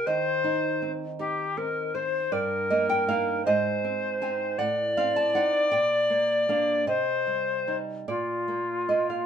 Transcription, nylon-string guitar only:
\new Staff \with { instrumentName = "Nylon-string guitar" } { \time 6/8 \key c \minor \tempo 4. = 53 << { ees''2~ ees''8 r8 | \key bes \mixolydian d''8 ees''16 g''16 f''8 ees''4 aes''8 | ges''8 f''16 a''16 ges''8 g''4 f''8 | ees''4. d''4 ees''16 f''16 | } \\ { ees8 ees'8 c'8 ees'8 c'8 c''8 | g,8 bes8 <bes ees'>8 aes,8 c'8 <c' ees'>8 | a,8 c'8 <c' ees'>8 bes,8 bes8 <bes d'>8 | c8 g8 <g ees'>8 bes,8 bes8 <bes f'>8 | } >> }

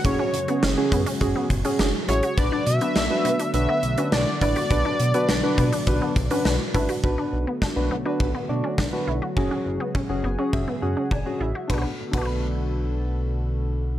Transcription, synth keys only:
\new Staff \with { instrumentName = "Synth keys" } { \time 4/4 \key b \dorian \tempo 4 = 103 << { r1 | r1 | r1 | r1 |
r4. gis''8 e''8 fis''8 gis''8 e''8 | r1 | } \\ { <cis' fis' gis'>8 r16 <cis' fis' gis'>16 r16 <cis' fis' gis'>8 r16 <cis' fis' gis'>8 r16 <cis' fis' gis'>8 r16 <cis' fis' gis'>16 r16 | <d' fis' b'>8 r16 <d' fis' b'>16 r16 <d' fis' b'>8 r16 <d' fis' b'>8 r16 <d' fis' b'>8 r16 <d' fis' b'>16 r16 | <d' fis' b'>8 r16 <d' fis' b'>16 r16 <d' fis' b'>8 r16 <d' fis' b'>8 r16 <d' fis' b'>8 r16 <d' fis' b'>16 r16 | <d' fis' b'>8. r8 <d' fis' b'>16 r16 <d' fis' b'>8 r16 <d' fis' d''>8 r16 <d' fis' b'>8 r16 |
<cis' fis' gis'>8. r8 <cis' fis' gis'>16 r16 <cis' fis' gis'>8 r16 <cis' fis' gis'>8 r16 <cis' fis' gis'>8 r16 | <d' fis' b'>16 r8 <d' fis' b'>2.~ <d' fis' b'>16 | } >> }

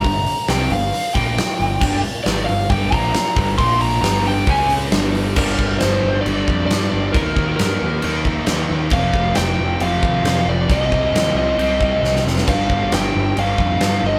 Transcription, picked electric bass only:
\new Staff \with { instrumentName = "Picked electric bass" } { \clef bass \time 4/4 \key g \minor \tempo 4 = 135 g,,8 r8 c,8 g,,8 r8 bes,,8 r8 g,,8 | g,,8 r8 aes,,8 g,,8 g,,8 bes,,8 r8 g,,8 | bes,,4 g,,4 cis,4 g,,4 | g,,8 g,,8 g,,8 g,,8 g,,8 f,8 g,8 g,,8 |
ees,8 ees,8 g,8 ees,8 ees,4 ees,8 ees,8 | f,,8 f,,8 f,,8 f,,8 f,,8 ees,8 f,8 f,,8 | c,8 c,8 ees,8 c,8 c,4 c,8 f,,8 | g,,8 g,,8 g,,8 g,,8 g,,8 f,8 g,8 g,,8 | }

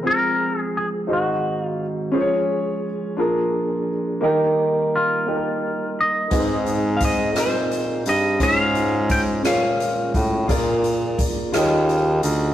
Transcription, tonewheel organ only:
\new Staff \with { instrumentName = "Tonewheel organ" } { \time 6/8 \key aes \major \tempo 4. = 57 <f aes c' aes'>4. <ees aes c' ges'>4. | <f aes des' aes'>4. <f bes d' aes'>4. | <g bes ees' bes'>2. | <c' ees' aes' c''>2. |
<aes des' f' des''>2. | <bes f' aes' d''>4. <des' f' g' aes' ees''>4. | }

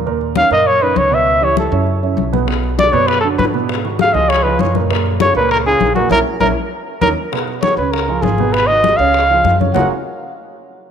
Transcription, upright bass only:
\new Staff \with { instrumentName = "Upright bass" } { \clef bass \time 4/4 \key fis \major \tempo 4 = 198 dis,4. fis,4. cis,4~ | cis,4. fis,4. b,,4~ | b,,4. fis,4. gis,4~ | gis,4. cis,4. fis,4~ |
fis,4. cis,4. ais,,4 | ais,,8 r8 ais,,8 r4. dis,8 r8 | r4. cis,4. gis,,4~ | gis,,4. cis,4. fis,4 |
fis,,8 r2. r8 | }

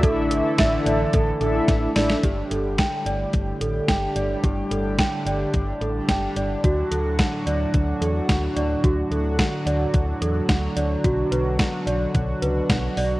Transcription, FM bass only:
\new Staff \with { instrumentName = "FM bass" } { \clef bass \time 4/4 \key g \lydian \tempo 4 = 109 a,,4 a,,8 a,,8 a,,8 a,,8 a,,8 a,,8 | g,,8 g,,8. r16 g,,8 g,,8 a,,8 g,,8 g,,8 | g,,8 g,,8. r16 g,,8 g,,8 a,,8 g,,8 g,,8 | d,8 d,8. r16 d,8 d,8 e,8 d,8 d,8 |
d,8 d,8. r16 d,8 d,8 e,8 d,8 d,8 | b,,8 b,,8. r16 b,,8 b,,8 cis,8 b,,8 b,,8 | }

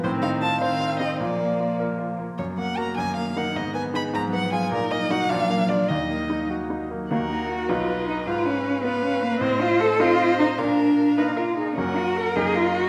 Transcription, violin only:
\new Staff \with { instrumentName = "Violin" } { \time 6/8 \key ees \minor \tempo 4. = 102 c''8 f''8 a''8 f''4 ees''8 | d''4. r4. | des''8 ges''8 bes''8 aes''8 f''8 ges''8 | ees''8 aes''8 ces'''8 bes''8 ges''8 aes''8 |
bes'8 ees''8 ges''8 f''4 d''8 | ees''4. r4. | ges''4. dis''4. | f''4. f''4. |
ees''4. ees''4. | f''2~ f''8 r8 | ges''4. ees''4. | }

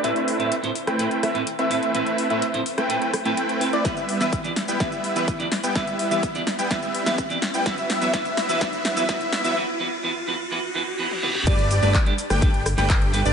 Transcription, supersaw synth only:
\new Staff \with { instrumentName = "Supersaw synth" } { \time 4/4 \key e \minor \tempo 4 = 126 <a c' e' b' e''>8. <a c' e' b' e''>16 r8. <a c' e' b' g''>8. <a c' e' b' e''>16 r8 <a c' e' b' e''>8. | <a c' e' b' e''>8. <a c' e' b' e''>16 r8. <a c' e' b' g''>8. r16 <a c' e' b' g''>4 <a c' e' b' d''>16 | <g b e' b' e''>8. <g b e' b' e''>16 r8. <g b e' b' g''>16 <g b e' b' e''>8. <g b e' b' e''>16 r8. <g b e' b' g''>16 | <g b e' b' e''>8. <g b e' b' e''>16 r8. <g b e' b' g''>16 <g b e' b' e''>8. <g b e' b' e''>16 r8. <g b e' b' g''>16 |
<fis b e' b' e''>8. <fis b e' b' e''>16 <e' b' e''>8. <fis b e' b' e''>16 <fis b e' b' e''>8. <fis b e' b' e''>16 <fis b e' b' e''>8. <fis b e' b' e''>16 | r1 | <a d' g' b' d''>8. <a d' g' b' d''>16 r8. <a d' g' b' g''>8. r16 <a d' g' b' g''>4 <a d' g' b' d''>16 | }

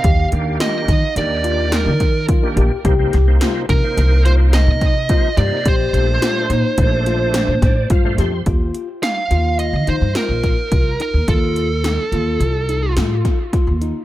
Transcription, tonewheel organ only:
\new Staff \with { instrumentName = "Tonewheel organ" } { \time 5/4 \key ees \lydian \tempo 4 = 107 << { r1 r4 | r1 r4 | r2. r8 d''8 f''8 c'''8 | r1 r4 |
r1 r4 | } \\ { r8 <ees bes d' g'>4 r8 <ees bes d' g'>4~ <ees bes d' g'>16 r4 <ees bes d' g'>8 r16 | <c bes ees' c''>16 <c bes ees' c''>16 r16 <c bes ees' c''>8. r16 <c bes ees' c''>4~ <c bes ees' c''>16 r4 <c bes ees' c''>16 r16 <c bes ees' c''>8 | r8 <bes, a d' c''>4 r8 <bes, a d' c''>4~ <bes, a d' c''>16 r4 <bes, a d' c''>8 r16 | r1 r4 |
r1 r4 | } >> }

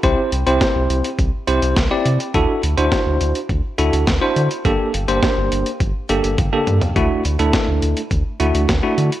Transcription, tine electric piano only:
\new Staff \with { instrumentName = "Tine electric piano" } { \time 4/4 \key d \mixolydian \tempo 4 = 104 <c' e' g' c''>8 r16 <c' e' g' c''>4 r8. <c' e' g' c''>8 r16 <c' e' g' d''>8 r16 | <d' e' fis' a'>8 r16 <d' e' fis' c''>4 r8. <d' e' fis' a'>8 r16 <d' e' fis' c''>8 r16 | <bes d' g' a'>8 r16 <bes d' g' c''>4 r8. <bes d' g' a'>8 r16 <bes d' g' a'>8 r16 | <a d' e' fis'>8 r16 <a d' e' a'>4 r8. <a d' e' fis'>8 r16 <a d' e' fis'>8 r16 | }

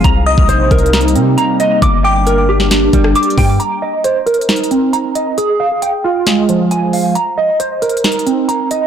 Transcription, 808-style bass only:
\new Staff \with { instrumentName = "808-style bass" } { \clef bass \time 4/4 \key c \minor \tempo 4 = 135 c,8. c,16 bes,,8 c,4 c8 r4 | g,,2~ g,,8 g,,8 r8 g,8 | r1 | r1 |
r1 | }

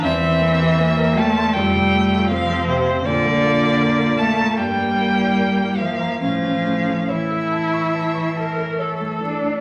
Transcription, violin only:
\new Staff \with { instrumentName = "Violin" } { \time 4/4 \key a \phrygian \tempo 4 = 78 e''4. a''8 g''4 f''8 c''8 | d''4. a''8 g''4. f''8 | f''4 e''2~ e''8 r8 | }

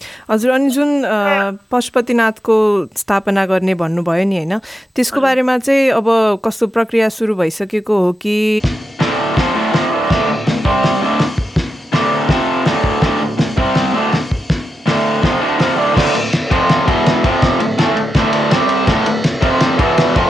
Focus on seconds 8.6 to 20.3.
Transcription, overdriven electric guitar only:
\new Staff \with { instrumentName = "Overdriven electric guitar" } { \clef bass \time 4/4 \key d \minor \tempo 4 = 164 r4 <d, a, d>4 <f, c f>8 <d, a, d>8 <f, c f>8 <d, a, d>8 | <d, a, d>8 <d, a,>8 <d, a,>8 <c g c'>4 <d, a, d>8 r4 | r4 <d, a, d>4 <f, c f>4 <d, a, d>4 | <d, a, d>8 <d, a,>8 <d, a,>8 <c g c'>4 <d, a, d>8 r4 |
r4 <d, a, d>4 <f, c f>8 <d, a, d>8 <f, c f>8 <d, a, d>8 | <d, a, d>8 <d, a,>8 r8 <f, c f>4 <e, b, e>4 <f, c f>8~ | <f, c f>8 <d, a,>8 <a, e a>8 <d, a,>8 <d, a, d>4 <c g c'>4 | <d, a, d>8 <d, a,>8 r8 <f, c f>4 <e, b, e>4 <f, c f>8 | }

